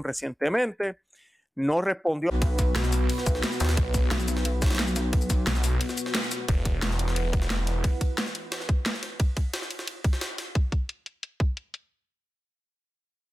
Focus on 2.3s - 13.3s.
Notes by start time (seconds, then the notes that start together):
Already playing: B1 B3 F#4 B4
2.42 kick, closed hi-hat, ride
2.59 kick, snare, closed hi-hat, ride, shaker
2.76 B1, snare, closed hi-hat, ride
2.84 snare, shaker
2.92 snare, open hi-hat, ride, shaker
3.09 closed hi-hat, open hi-hat
3.18 snare
3.26 B1, kick, closed hi-hat, ride, shaker
3.35 snare
3.43 snare, closed hi-hat, ride
3.52 snare, shaker
3.60 D#2, snare, closed hi-hat, ride, shaker
3.65 snare, ride
3.69 snare, ride
3.77 B1, kick, closed hi-hat, ride
3.94 kick, snare, closed hi-hat, ride, shaker
4.11 B1, snare, closed hi-hat, ride
4.20 snare, shaker
4.28 snare, closed hi-hat, ride, shaker
4.37 snare
4.45 closed hi-hat, ride
4.62 kick, snare, closed hi-hat, ride, shaker
4.66 snare, ride
4.70 snare, ride
4.75 snare, ride
4.79 snare, closed hi-hat, ride
4.88 shaker
4.96 snare, closed hi-hat, ride, shaker
5.13 kick, closed hi-hat, ride
5.21 shaker
5.30 kick, snare, closed hi-hat, ride, shaker
5.47 B1, snare, closed hi-hat, ride
5.55 snare, shaker
5.64 snare, open hi-hat, ride, shaker
5.81 closed hi-hat, ride
5.89 snare, shaker
5.98 closed hi-hat, ride, shaker
6.06 snare
6.15 snare, closed hi-hat, ride
6.23 snare, shaker
6.32 snare, closed hi-hat, ride, shaker
6.48 E1 E4 B4 F#5, kick, closed hi-hat, ride
6.65 kick, closed hi-hat, ride
6.82 E1, snare, closed hi-hat, ride
6.91 snare
6.99 closed hi-hat, ride
7.08 snare
7.16 closed hi-hat, ride
7.33 kick, closed hi-hat, ride
7.42 snare
7.50 snare, closed hi-hat, ride
7.67 snare, closed hi-hat, ride
7.84 kick, closed hi-hat, ride
8.01 kick, closed hi-hat, ride
8.18 snare, closed hi-hat, ride
8.26 snare
8.35 closed hi-hat, ride
8.52 snare, closed hi-hat, ride
8.60 snare
8.69 kick, closed hi-hat
8.86 snare, closed hi-hat, ride
8.94 snare
9.03 snare, closed hi-hat, ride
9.20 kick, closed hi-hat, ride
9.37 kick, closed hi-hat, ride
9.54 snare, closed hi-hat, ride
9.62 snare
9.70 closed hi-hat, ride
9.79 snare
9.87 closed hi-hat, ride
10.04 kick, closed hi-hat, ride
10.13 snare
10.21 snare, closed hi-hat, ride
10.38 snare, closed hi-hat, ride
10.55 kick, closed hi-hat
10.72 kick, closed hi-hat
10.89 closed hi-hat
11.06 closed hi-hat
11.23 closed hi-hat
11.40 kick, closed hi-hat
11.57 closed hi-hat
11.74 closed hi-hat